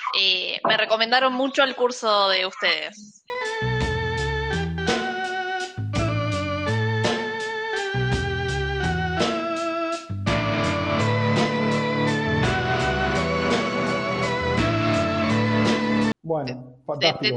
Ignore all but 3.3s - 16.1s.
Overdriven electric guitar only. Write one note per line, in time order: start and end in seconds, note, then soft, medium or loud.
10.27 12.40 A2 medium
10.27 12.40 D3 medium
10.27 12.41 A3 medium
10.27 12.41 D4 medium
10.27 12.44 E4 medium
12.42 14.55 E2 medium
12.42 14.55 B2 medium
12.42 14.55 E3 medium
12.42 14.56 G3 loud
12.42 14.56 B3 loud
12.42 14.56 E4 loud
14.58 16.12 A2 loud
14.58 16.12 D3 medium
14.58 16.12 A3 loud
14.58 16.12 D4 loud
14.58 16.12 E4 loud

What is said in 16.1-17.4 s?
Bueno, fantástico.